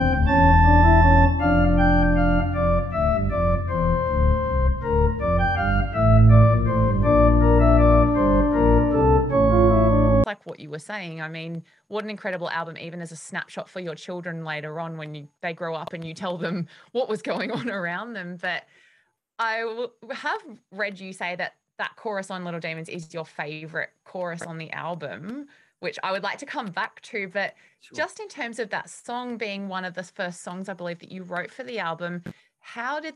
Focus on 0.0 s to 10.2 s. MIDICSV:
0, 0, Header, 1, 2, 480
1, 0, Start_track
1, 0, Tempo, 757576
1, 175, Time_signature, 6, 3, 24, 8
1, 3059, Tempo, 745342
1, 5459, Tempo, 770218
1, 6508, End_track
2, 0, Start_track
2, 0, Title_t, "Pipe organ"
2, 0, Program_c, 0, 19
2, 0, Note_on_c, 0, 60, 84
2, 0, Note_on_c, 0, 79, 83
2, 53, Note_on_c, 0, 26, 72
2, 55, Note_on_c, 0, 38, 74
2, 78, Note_off_c, 0, 79, 0
2, 88, Note_off_c, 0, 60, 0
2, 156, Note_off_c, 0, 26, 0
2, 157, Note_off_c, 0, 38, 0
2, 168, Note_on_c, 0, 28, 77
2, 170, Note_on_c, 0, 40, 74
2, 170, Note_on_c, 0, 61, 95
2, 171, Note_on_c, 0, 81, 80
2, 318, Note_off_c, 0, 61, 0
2, 410, Note_on_c, 0, 62, 81
2, 513, Note_off_c, 0, 62, 0
2, 530, Note_on_c, 0, 64, 80
2, 633, Note_off_c, 0, 64, 0
2, 649, Note_on_c, 0, 61, 86
2, 786, Note_off_c, 0, 28, 0
2, 786, Note_off_c, 0, 40, 0
2, 787, Note_off_c, 0, 81, 0
2, 798, Note_off_c, 0, 61, 0
2, 887, Note_on_c, 0, 62, 87
2, 888, Note_on_c, 0, 77, 69
2, 889, Note_on_c, 0, 29, 69
2, 889, Note_on_c, 0, 41, 70
2, 1038, Note_off_c, 0, 77, 0
2, 1130, Note_on_c, 0, 79, 75
2, 1280, Note_off_c, 0, 79, 0
2, 1371, Note_on_c, 0, 77, 66
2, 1511, Note_off_c, 0, 62, 0
2, 1512, Note_off_c, 0, 29, 0
2, 1512, Note_off_c, 0, 41, 0
2, 1521, Note_off_c, 0, 77, 0
2, 1611, Note_on_c, 0, 29, 71
2, 1611, Note_on_c, 0, 41, 65
2, 1612, Note_on_c, 0, 74, 61
2, 1762, Note_off_c, 0, 29, 0
2, 1762, Note_off_c, 0, 41, 0
2, 1762, Note_off_c, 0, 74, 0
2, 1852, Note_on_c, 0, 38, 66
2, 1854, Note_on_c, 0, 26, 68
2, 1855, Note_on_c, 0, 76, 63
2, 1958, Note_off_c, 0, 38, 0
2, 1959, Note_off_c, 0, 26, 0
2, 1978, Note_on_c, 0, 31, 68
2, 1978, Note_on_c, 0, 43, 64
2, 2006, Note_off_c, 0, 76, 0
2, 2082, Note_off_c, 0, 31, 0
2, 2082, Note_off_c, 0, 43, 0
2, 2096, Note_on_c, 0, 29, 67
2, 2096, Note_on_c, 0, 41, 66
2, 2096, Note_on_c, 0, 74, 64
2, 2246, Note_off_c, 0, 29, 0
2, 2246, Note_off_c, 0, 41, 0
2, 2246, Note_off_c, 0, 74, 0
2, 2338, Note_on_c, 0, 40, 70
2, 2339, Note_on_c, 0, 28, 75
2, 2339, Note_on_c, 0, 72, 61
2, 2487, Note_off_c, 0, 40, 0
2, 2488, Note_off_c, 0, 28, 0
2, 2582, Note_on_c, 0, 26, 75
2, 2583, Note_on_c, 0, 38, 73
2, 2729, Note_off_c, 0, 26, 0
2, 2730, Note_off_c, 0, 38, 0
2, 2824, Note_on_c, 0, 36, 66
2, 2825, Note_on_c, 0, 24, 65
2, 2956, Note_off_c, 0, 72, 0
2, 2970, Note_off_c, 0, 36, 0
2, 2971, Note_off_c, 0, 24, 0
2, 3059, Note_on_c, 0, 38, 66
2, 3059, Note_on_c, 0, 70, 75
2, 3060, Note_on_c, 0, 26, 66
2, 3208, Note_off_c, 0, 38, 0
2, 3208, Note_off_c, 0, 70, 0
2, 3209, Note_off_c, 0, 26, 0
2, 3301, Note_on_c, 0, 41, 66
2, 3302, Note_on_c, 0, 29, 66
2, 3303, Note_on_c, 0, 74, 77
2, 3404, Note_off_c, 0, 74, 0
2, 3420, Note_on_c, 0, 79, 72
2, 3449, Note_off_c, 0, 29, 0
2, 3449, Note_off_c, 0, 41, 0
2, 3523, Note_off_c, 0, 79, 0
2, 3533, Note_on_c, 0, 77, 79
2, 3534, Note_on_c, 0, 31, 70
2, 3535, Note_on_c, 0, 43, 71
2, 3683, Note_off_c, 0, 31, 0
2, 3683, Note_off_c, 0, 77, 0
2, 3684, Note_off_c, 0, 43, 0
2, 3775, Note_on_c, 0, 45, 67
2, 3775, Note_on_c, 0, 76, 78
2, 3776, Note_on_c, 0, 33, 74
2, 3923, Note_off_c, 0, 76, 0
2, 4007, Note_on_c, 0, 74, 93
2, 4082, Note_off_c, 0, 45, 0
2, 4083, Note_off_c, 0, 33, 0
2, 4129, Note_on_c, 0, 34, 71
2, 4129, Note_on_c, 0, 46, 71
2, 4157, Note_off_c, 0, 74, 0
2, 4233, Note_off_c, 0, 34, 0
2, 4233, Note_off_c, 0, 46, 0
2, 4244, Note_on_c, 0, 45, 74
2, 4244, Note_on_c, 0, 72, 80
2, 4247, Note_on_c, 0, 33, 71
2, 4350, Note_off_c, 0, 45, 0
2, 4352, Note_off_c, 0, 33, 0
2, 4363, Note_on_c, 0, 31, 71
2, 4363, Note_on_c, 0, 43, 71
2, 4395, Note_off_c, 0, 72, 0
2, 4469, Note_off_c, 0, 31, 0
2, 4469, Note_off_c, 0, 43, 0
2, 4482, Note_on_c, 0, 34, 82
2, 4483, Note_on_c, 0, 46, 75
2, 4484, Note_on_c, 0, 74, 87
2, 4485, Note_on_c, 0, 62, 79
2, 4635, Note_off_c, 0, 74, 0
2, 4725, Note_on_c, 0, 70, 86
2, 4831, Note_off_c, 0, 70, 0
2, 4845, Note_on_c, 0, 76, 84
2, 4952, Note_off_c, 0, 76, 0
2, 4966, Note_on_c, 0, 74, 89
2, 5109, Note_off_c, 0, 34, 0
2, 5110, Note_off_c, 0, 46, 0
2, 5118, Note_off_c, 0, 74, 0
2, 5203, Note_on_c, 0, 43, 76
2, 5205, Note_on_c, 0, 31, 77
2, 5205, Note_on_c, 0, 72, 89
2, 5358, Note_off_c, 0, 43, 0
2, 5358, Note_off_c, 0, 72, 0
2, 5359, Note_off_c, 0, 31, 0
2, 5444, Note_on_c, 0, 34, 79
2, 5446, Note_on_c, 0, 46, 78
2, 5446, Note_on_c, 0, 70, 95
2, 5596, Note_off_c, 0, 34, 0
2, 5597, Note_off_c, 0, 46, 0
2, 5597, Note_off_c, 0, 70, 0
2, 5690, Note_on_c, 0, 48, 69
2, 5691, Note_on_c, 0, 36, 75
2, 5691, Note_on_c, 0, 69, 79
2, 5734, Note_off_c, 0, 62, 0
2, 5841, Note_off_c, 0, 36, 0
2, 5841, Note_off_c, 0, 48, 0
2, 5842, Note_off_c, 0, 69, 0
2, 5930, Note_on_c, 0, 33, 76
2, 5930, Note_on_c, 0, 45, 72
2, 5930, Note_on_c, 0, 61, 73
2, 5931, Note_on_c, 0, 73, 72
2, 6036, Note_off_c, 0, 61, 0
2, 6053, Note_on_c, 0, 65, 65
2, 6158, Note_off_c, 0, 65, 0
2, 6174, Note_on_c, 0, 64, 65
2, 6279, Note_off_c, 0, 64, 0
2, 6294, Note_on_c, 0, 62, 64
2, 6399, Note_off_c, 0, 62, 0
2, 6416, Note_on_c, 0, 61, 70
2, 6508, Note_off_c, 0, 33, 0
2, 6508, Note_off_c, 0, 45, 0
2, 6508, Note_off_c, 0, 61, 0
2, 6508, Note_off_c, 0, 73, 0
2, 6508, End_track
0, 0, End_of_file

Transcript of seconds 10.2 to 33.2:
like what you were saying. I mean, what an incredible album, even as a snapshot for your children later on when you they grow up and you tell them what was going on around them. But I have read you say that that chorus on Little Demons is your favorite chorus on the album which I would like to come back to. But sure. just in terms of that song being one of the first songs I believe that you wrote for the album, how did